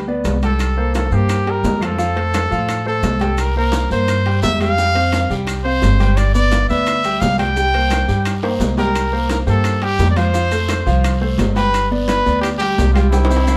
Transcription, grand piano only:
0.08 0.36 B3 medium
0.08 0.36 B4 medium
0.08 0.37 D5 medium
0.42 0.71 G3 medium
0.42 0.71 G4 medium
0.42 0.71 G5 medium
0.77 1.06 A#3 medium
0.77 1.06 A#4 medium
0.77 1.06 C5 medium
1.12 1.41 A#3 medium
1.12 1.41 A#4 medium
1.12 1.41 C5 medium
1.46 1.75 G3 medium
1.46 1.75 G4 medium
1.46 1.76 G5 medium
1.81 1.95 F3 medium
1.81 1.96 F4 medium
1.81 1.96 F5 medium
1.98 2.13 F3 medium
1.98 2.13 F4 medium
1.98 2.13 F5 medium
2.16 2.45 A3 medium
2.16 2.45 A4 medium
2.16 2.45 C5 medium
2.51 2.80 F3 medium
2.51 2.80 F4 medium
2.51 2.80 F5 medium
2.86 3.14 A3 medium
2.86 3.15 A4 medium
2.86 3.15 C5 medium
3.21 3.49 G3 medium
3.21 3.49 G4 medium
3.21 3.50 G5 medium
3.57 3.85 A#3 medium
3.57 3.85 A#4 medium
3.57 3.85 C5 medium
3.91 4.20 A#3 medium
3.91 4.20 A#4 medium
3.91 4.20 C5 medium
4.26 4.54 G3 medium
4.26 4.54 G4 medium
4.26 4.55 G5 medium
4.61 4.75 G3 medium
4.61 4.75 G4 medium
4.61 4.75 G5 medium
4.78 4.92 G3 medium
4.78 4.92 G4 medium
4.78 4.93 G5 medium
4.95 5.24 C4 medium
4.95 5.24 C5 medium
4.95 5.24 F5 medium
5.30 5.58 G3 medium
5.30 5.59 G4 medium
5.30 5.59 G5 medium
5.65 5.93 C4 medium
5.65 5.93 C5 medium
5.65 5.94 F5 medium
6.00 6.28 G3 medium
6.00 6.28 G4 medium
6.00 6.28 G5 medium
6.35 6.63 B3 medium
6.35 6.63 B4 medium
6.35 6.63 D5 medium
6.70 6.98 B3 medium
6.70 6.98 B4 medium
6.70 6.99 D5 medium
7.05 7.33 G3 medium
7.05 7.33 G4 medium
7.05 7.33 G5 medium
7.39 7.53 G3 medium
7.39 7.53 G4 medium
7.39 7.53 G5 medium
7.56 7.71 G3 medium
7.56 7.71 G4 medium
7.56 7.71 G5 medium
7.74 8.02 A#3 medium
7.74 8.03 A#4 medium
7.74 8.03 C5 medium
8.08 8.37 G3 medium
8.08 8.37 G4 medium
8.08 8.37 G5 medium
8.43 8.71 A#3 medium
8.43 8.72 A#4 medium
8.43 8.72 C5 medium
8.78 9.06 G3 medium
8.78 9.06 G4 medium
8.78 9.07 G5 medium
9.12 9.41 A#3 medium
9.12 9.41 A#4 medium
9.12 9.41 C5 medium
9.46 9.75 A#3 medium
9.46 9.75 G4 medium
9.46 9.76 C5 medium
9.82 10.11 G3 medium
9.82 10.11 G4 medium
9.82 10.11 G5 medium
10.16 10.31 F3 medium
10.16 10.31 F4 medium
10.16 10.31 F5 medium
10.34 10.48 F3 medium
10.34 10.49 F4 medium
10.34 10.49 F5 medium
10.51 10.80 A3 medium
10.51 10.80 A4 medium
10.51 10.80 C5 medium
10.86 11.15 F3 medium
10.86 11.15 F4 medium
10.86 11.15 F5 medium
11.21 11.50 A3 medium
11.21 11.50 A4 medium
11.21 11.50 C5 medium
11.56 11.85 G3 medium
11.56 11.85 G4 medium
11.56 11.85 G5 medium
11.91 12.20 B3 medium
11.91 12.20 B4 medium
11.91 12.20 D5 medium
12.26 12.54 B3 medium
12.26 12.55 B4 medium
12.26 12.55 D5 medium
12.61 12.89 G3 medium
12.61 12.90 G4 medium
12.61 12.90 G5 medium
12.96 13.10 G3 medium
12.96 13.10 G4 medium
12.96 13.10 G5 medium
13.12 13.27 G3 medium
13.12 13.27 G4 medium
13.12 13.28 G5 medium
13.30 13.56 C4 medium
13.30 13.56 C5 medium
13.30 13.56 E5 medium

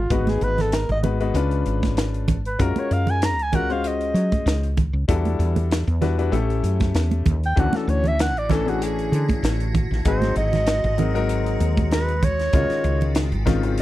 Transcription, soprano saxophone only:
0.00 0.14 F4 medium
0.13 0.31 F#4 medium
0.29 0.45 G#4 medium
0.43 0.63 B4 medium
0.61 0.76 A4 medium
0.75 0.91 A#4 medium
0.92 1.00 D#5 medium
2.47 2.64 B4 medium
2.62 2.81 A#4 medium
2.79 2.94 C#5 medium
2.93 3.12 F5 medium
3.10 3.27 G#5 medium
3.25 3.44 A#5 medium
3.43 3.57 G#5 medium
3.55 3.74 F#5 medium
3.73 3.89 F5 medium
3.87 4.79 D#5 medium
7.46 7.61 G5 medium
7.60 7.78 F#5 medium
7.77 7.91 A4 medium
7.90 8.09 C#5 medium
8.07 8.23 E5 medium
8.21 8.40 F#5 loud
8.38 8.54 D5 medium
8.52 8.70 A4 medium
8.69 8.84 F#4 medium
8.83 9.45 G#4 medium
10.08 10.36 C5 medium
10.38 11.26 D#5 loud
11.94 12.25 B4 medium
12.24 13.17 C#5 medium

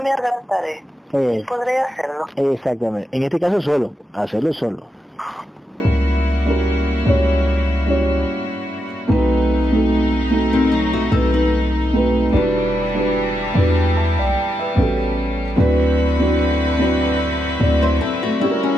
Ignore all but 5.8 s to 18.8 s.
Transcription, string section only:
5.80 9.06 A#3 medium
5.80 9.05 E4 medium
5.80 9.05 F#4 medium
9.09 12.30 B2 medium
9.09 12.30 A3 medium
9.09 12.30 D#4 medium
12.34 14.75 E3 medium
12.34 15.55 G3 medium
12.34 14.75 D4 medium
12.34 14.75 E4 medium
14.77 15.57 A3 medium
14.77 15.57 C#4 medium
15.57 18.39 D3 medium
15.57 18.39 C4 medium
15.57 18.78 E4 medium
15.57 18.39 F#4 medium
15.57 18.39 B4 medium
18.42 18.78 A#3 medium
18.42 18.78 F#4 medium

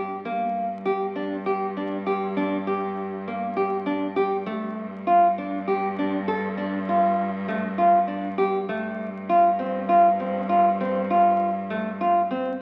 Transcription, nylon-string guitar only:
0.00 0.15 G4 medium
0.25 0.65 A#3 medium
0.85 1.06 G4 medium
1.16 1.36 D4 medium
1.46 1.66 G4 medium
1.77 1.97 D4 medium
2.06 2.26 G4 medium
2.37 2.56 D4 medium
2.67 3.07 G4 medium
3.28 3.47 A#3 medium
3.57 3.77 G4 medium
3.86 4.06 D4 medium
4.16 4.36 G4 medium
4.46 4.86 A3 medium
5.07 5.27 F4 medium
5.38 5.58 D4 medium
5.68 5.87 G4 medium
5.99 6.18 D4 medium
6.28 6.48 A4 medium
6.57 6.77 D4 medium
6.89 7.28 F4 medium
7.48 7.68 A3 medium
7.78 7.98 F4 medium
8.07 8.28 D4 medium
8.38 8.58 G4 medium
8.69 9.08 A3 medium
9.29 9.49 F4 medium
9.59 9.79 C4 medium
9.89 10.09 F4 medium
10.20 10.39 C4 medium
10.49 10.69 F4 medium
10.80 11.00 C4 medium
11.10 11.50 F4 medium
11.70 11.90 A3 medium
12.01 12.20 F4 medium
12.31 12.50 C4 medium

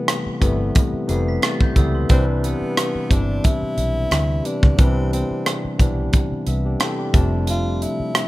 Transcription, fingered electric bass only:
0.26 muted fingered electric bass stroke soft
0.42 0.70 G1 medium
0.93 muted fingered electric bass stroke soft
1.09 1.37 F1 medium
1.76 2.04 C#2 medium
2.10 2.53 C2 medium
2.61 muted fingered electric bass stroke soft
2.95 muted fingered electric bass stroke soft
3.11 3.39 G1 medium
3.62 muted fingered electric bass stroke soft
3.77 4.06 B1 medium
4.11 4.39 D2 medium
4.63 4.76 C#2 medium
4.79 5.22 C2 medium
5.30 muted fingered electric bass stroke soft
5.65 muted fingered electric bass stroke soft
5.80 6.08 B1 medium
6.32 muted fingered electric bass stroke soft
6.47 6.75 C2 medium
7.14 7.85 F1 medium
8.00 muted fingered electric bass stroke soft

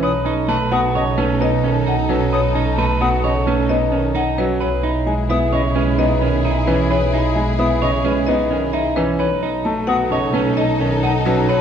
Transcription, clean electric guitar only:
0.03 0.33 B4 medium
0.26 0.56 D#4 medium
0.49 0.79 B4 medium
0.72 1.02 F#4 medium
0.95 1.25 C#5 medium
1.18 1.48 C#4 medium
1.41 1.71 D#4 medium
1.64 1.93 C#4 medium
1.87 2.16 D#4 medium
2.10 2.39 C#4 medium
2.33 2.62 B4 medium
2.55 2.85 D#4 medium
2.78 3.08 B4 medium
3.01 3.31 F#4 medium
3.24 3.54 C#5 medium
3.47 3.77 C#4 medium
3.70 3.99 D#4 medium
3.92 4.22 C#4 medium
4.15 4.45 D#4 medium
4.38 4.68 C#4 medium
4.60 4.91 B4 medium
4.83 5.14 D#4 medium
5.30 5.60 E4 medium
5.53 5.83 C#5 medium
5.76 6.06 C#4 medium
5.98 6.28 D#4 medium
6.22 6.51 C#4 medium
6.45 6.74 D#4 medium
6.68 6.97 C#4 medium
6.90 7.20 B4 medium
7.13 7.43 D#4 medium
7.59 7.89 E4 medium
7.82 8.12 C#5 medium
8.05 8.35 C#4 medium
8.28 8.57 D#4 medium
8.51 8.80 C#4 medium
8.73 9.03 D#4 medium
8.97 9.26 C#4 medium
9.20 9.49 B4 medium
9.43 9.72 D#4 medium
9.89 10.18 F#4 medium
10.12 10.41 C#5 medium
10.35 10.64 C#4 medium
10.57 10.87 D#4 medium
10.81 11.10 C#4 medium
11.03 11.33 D#4 medium
11.26 11.55 C#4 medium
11.49 11.61 B4 medium

